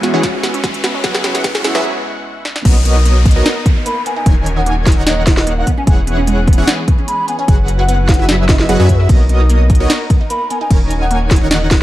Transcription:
Already playing: E1 E3 B3 C#4 E4 F#4 G#4 B4 C#5 E5 F#5 G#5 C#6, riser
0.00 G#3 B3 C#4, snare, closed hi-hat
0.05 F#4
0.14 E1 E3 C#4 E4 G#4 C#5 F#5
0.23 G#3, kick, snare, closed hi-hat
0.43 B3, snare, closed hi-hat
0.54 C#4, closed hi-hat
0.64 G#3, kick, snare, closed hi-hat
0.74 closed hi-hat
0.84 B3, snare, closed hi-hat
0.94 C#4
1.02 F#1 F#3 G#3 B3 C#4 F#4 G#4 B4 F#5 C#6, kick, snare, closed hi-hat
1.06 E4
1.15 snare
1.24 C#4, snare, closed hi-hat
1.35 E4, snare, closed hi-hat
1.44 B3, kick, snare, closed hi-hat
1.55 snare
1.62 G#3 B3 C#4 E4, snare, closed hi-hat
1.75 F#1 F#3 E4 F#4 G#4 B4 E5, snare
2.45 snare
2.56 snare
2.65 B1 A#3 B3 D#4 F#4 A#4 C#5 D#5, kick, closed hi-hat, crash, downlifter
2.85 B3, closed hi-hat
2.96 D#4
3.05 A#3, closed hi-hat
3.25 B3, kick, closed hi-hat
3.31 closed hi-hat
3.36 B1 B3 D#4 F#4 A#4 C#5 D#5
3.46 A#3, snare, closed hi-hat
3.66 B3, kick, closed hi-hat
3.76 D#4
3.86 A#3 B5, closed hi-hat
4.06 B3 G#5, closed hi-hat
4.16 D#4 G#5
4.26 D#1 D#3 A#3 C#4 D#4 F#4 A#4 C#5 G#5, kick, closed hi-hat
4.46 C#4, closed hi-hat
4.56 D#4 F#5
4.66 A#3, closed hi-hat
4.86 C#4, kick, snare, closed hi-hat
4.92 closed hi-hat
4.97 D#1 D#3 D#4 A#4 C#5 F#5
5.06 A#3 D#5, snare, closed hi-hat
5.26 C#4, kick, snare, closed hi-hat
5.37 D#4 D#5, snare
5.47 A#3, closed hi-hat
5.58 F#5
5.67 E3 B3 G#4, kick, closed hi-hat
5.77 C#4 G#5
5.87 E1 E3 G#3 E4 G#4 C#5 F#5 G#5, kick, closed hi-hat
6.07 B3, closed hi-hat
6.18 C#4
6.27 G#3, closed hi-hat
6.47 B3, kick, closed hi-hat
6.53 closed hi-hat
6.58 E1 E3 C#4 E4 G#4 C#5 F#5
6.67 G#3, snare, closed hi-hat
6.88 B3, kick, closed hi-hat
6.98 C#4
7.08 G#3 B5, closed hi-hat
7.28 B3 G#5, closed hi-hat
7.39 C#4 G#5
7.48 F#1 F#3 E4 F#4 G#4 B4 F#5, kick, closed hi-hat
7.68 C#4, closed hi-hat
7.79 E4 F#5
7.88 B3, closed hi-hat
8.09 C#4 F#5, kick, snare, closed hi-hat
8.14 closed hi-hat
8.19 F#1 F#3 E4 F#4 G#4 B4 E5
8.29 B3, snare, closed hi-hat
8.49 C#4 D#5, kick, snare, closed hi-hat
8.59 E4 D#5, snare
8.69 F#1 F#3 B3 F#4 G#4 B4 F#5, closed hi-hat
8.80 F#2 F#3 F#4 G#4 B4 E5
8.89 C#4, kick, closed hi-hat
9.00 E4
9.09 B1 A#3 B3 D#4 F#4 A#4 C#5 D#5, kick, closed hi-hat, crash
9.29 B3, closed hi-hat
9.40 D#4
9.50 A#3, closed hi-hat
9.70 B3, kick, closed hi-hat
9.75 closed hi-hat
9.80 B1 B3 D#4 F#4 A#4 C#5 D#5
9.90 A#3, snare, closed hi-hat, crash
10.10 B3, kick, closed hi-hat
10.21 D#4
10.30 A#3 B5, closed hi-hat
10.50 B3 G#5, closed hi-hat
10.61 D#4 G#5
10.71 D#1 D#3 A#3 C#4 D#4 F#4 A#4 C#5 G#5, kick, closed hi-hat, crash
10.91 C#4, closed hi-hat
11.01 D#4 F#5
11.11 A#3, closed hi-hat
11.31 C#4, kick, snare, closed hi-hat
11.36 closed hi-hat
11.41 D#1 D#3 D#4 A#4 C#5 F#5
11.51 A#3 D#5, snare, closed hi-hat, crash
11.71 C#4, kick, snare, closed hi-hat

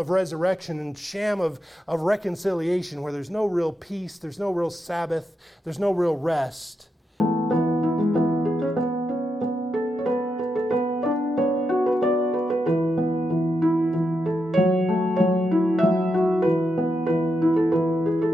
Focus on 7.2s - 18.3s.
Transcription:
Already playing: E3
7.20 A3 B3
7.51 E3 B3
7.83 E4
7.98 G#3
8.14 E3 B3
8.45 G#4
8.62 C#4
8.77 B3
9.09 C#4
9.41 B3
9.74 A4
9.99 C#5
10.06 B3 B4
10.39 B4
10.55 A4
10.71 B3 B4
11.03 D4 D5
11.38 B3 C#5
11.69 F#4
11.86 B4
12.02 B3 D5
12.34 B4
12.50 B4
12.66 E3 B4
12.98 B3
13.30 E3
13.62 E4
13.94 E3
14.26 A4
14.54 F#3 C#5
14.88 A3
15.16 F#3 C#5
15.51 E4
15.79 E5
15.83 F#3
16.14 F#4
16.42 E3 B4
16.78 B3
17.07 E3 B4
17.42 E4
17.56 A4
17.72 E3 B4
18.06 G#4
18.22 A4

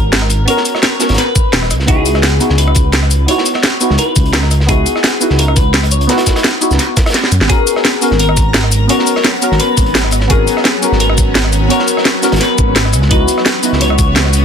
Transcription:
Already playing: G#1 B3 C#4 F#4 A#4
0.12 snare, closed hi-hat
0.22 cross-stick, snare
0.30 closed hi-hat, shaker
0.45 B3 C#4 F#4 C#5, closed hi-hat
0.50 A#4
0.57 snare
0.65 closed hi-hat, shaker
0.75 cross-stick, snare
0.82 C#5, snare, closed hi-hat
0.99 B3 C#4 F#4 A#4, snare, closed hi-hat, shaker
1.09 G#1, snare, closed hi-hat
1.14 snare, closed hi-hat
1.18 B4, snare, closed hi-hat
1.36 kick, closed hi-hat, shaker
1.52 D#1, snare, closed hi-hat
1.62 cross-stick, snare
1.70 C#2, cross-stick, closed hi-hat, shaker
1.80 snare
1.86 B3 D#4 E4 G#4, kick, closed hi-hat
1.90 F#4
2.06 closed hi-hat, shaker
2.14 cross-stick, snare
2.23 snare, closed hi-hat
2.40 B3 D#4 E4 F#4, closed hi-hat, shaker
2.50 C#2, snare
2.58 C#2 B4, closed hi-hat
2.68 cross-stick
2.75 kick, closed hi-hat, shaker
2.92 snare, closed hi-hat
3.02 cross-stick, snare
3.11 closed hi-hat, shaker
3.26 B3 D#4 E4 C#5, closed hi-hat
3.31 F#4
3.38 snare
3.46 closed hi-hat, shaker
3.54 cross-stick, snare
3.63 snare, closed hi-hat
3.80 B3 D#4 E4 F#4, closed hi-hat, shaker
3.90 C#2, snare
3.98 B4, closed hi-hat
4.16 C#2, kick, closed hi-hat, shaker
4.25 closed hi-hat
4.33 A#4, snare, closed hi-hat
4.43 cross-stick, snare
4.51 cross-stick, closed hi-hat, shaker
4.60 snare
4.66 B3 D#4 E4 G#4, kick, closed hi-hat
4.71 F#4
4.86 closed hi-hat, shaker
4.96 cross-stick, snare
5.04 snare, closed hi-hat
5.20 B3 D#4 E4 F#4, closed hi-hat, shaker
5.30 C#2, snare
5.39 C#2 A#4, closed hi-hat
5.48 cross-stick
5.56 B4, kick, closed hi-hat, shaker
5.74 snare, closed hi-hat
5.83 cross-stick, closed hi-hat
5.91 C#5, closed hi-hat, shaker
6.01 closed hi-hat
6.07 B3 D#4 E4 B4, snare, closed hi-hat
6.11 F#4
6.17 snare, closed hi-hat
6.26 kick, snare, closed hi-hat, shaker
6.36 cross-stick, snare, closed hi-hat
6.44 snare, closed hi-hat
6.60 B3 D#4 E4 F#4, closed hi-hat, shaker
6.71 C#2, snare, shaker
6.79 snare, closed hi-hat
6.97 kick, snare, closed hi-hat, shaker
7.06 cross-stick, snare, closed hi-hat
7.10 snare, closed hi-hat
7.14 snare, closed hi-hat
7.24 snare
7.32 F#2, closed hi-hat, shaker
7.41 G#1, snare
7.47 F#3 B3 C#4 F#4 G#4 A#5, kick, closed hi-hat
7.52 A#4
7.67 closed hi-hat, shaker
7.76 cross-stick, snare
7.84 snare, closed hi-hat
8.01 B3 C#4 F#4 A#4, closed hi-hat, shaker
8.11 G#1, snare
8.19 G#1 A#4, closed hi-hat
8.29 cross-stick
8.37 kick, closed hi-hat, shaker
8.54 snare, closed hi-hat
8.64 cross-stick, snare
8.72 closed hi-hat, shaker
8.87 B3 C#4 F#4 C#5, closed hi-hat
8.92 A#4
8.99 snare
9.07 closed hi-hat, shaker
9.16 cross-stick, snare
9.24 snare, closed hi-hat
9.41 B3 C#4 F#4 A#4, closed hi-hat, shaker
9.52 G#1, snare
9.60 B4, closed hi-hat
9.77 G#1, kick, closed hi-hat, shaker
9.86 closed hi-hat
9.95 snare, closed hi-hat
10.04 cross-stick, snare
10.11 cross-stick, closed hi-hat, shaker
10.20 snare
10.28 B3 C#4 F#4 G#4, kick, closed hi-hat
10.32 A#4
10.48 closed hi-hat, shaker
10.57 cross-stick, snare
10.64 snare, closed hi-hat
10.81 B3 C#4 F#4 A#4, closed hi-hat, shaker
10.92 G#1, snare
11.00 G#1 A#4, closed hi-hat
11.10 cross-stick
11.18 kick, closed hi-hat, shaker
11.35 snare, closed hi-hat
11.44 cross-stick, snare
11.52 closed hi-hat, shaker
11.68 B3 C#4 F#4 C#5, closed hi-hat
11.72 A#4
11.79 snare
11.88 closed hi-hat, shaker
11.97 cross-stick, snare
12.05 snare, closed hi-hat
12.22 B3 C#4 F#4 A#4, snare, closed hi-hat, shaker
12.32 G#1, snare, closed hi-hat
12.36 snare, closed hi-hat
12.41 B4, snare, closed hi-hat
12.58 G#1, kick, closed hi-hat, shaker
12.75 snare, closed hi-hat
12.85 cross-stick, snare
12.92 C#2 E3 B3 F#4 D#6, cross-stick, closed hi-hat, shaker
13.02 snare
13.09 B3 D#4 E4 B4, kick, closed hi-hat
13.13 F#4
13.28 closed hi-hat, shaker
13.37 cross-stick, snare
13.46 snare, closed hi-hat
13.62 B3 D#4 E4 F#4, closed hi-hat, shaker
13.73 C#2, snare
13.81 C#2 C#5, closed hi-hat
13.90 cross-stick
13.98 kick, closed hi-hat, shaker
14.16 snare, closed hi-hat
14.25 cross-stick, snare
14.33 closed hi-hat, shaker

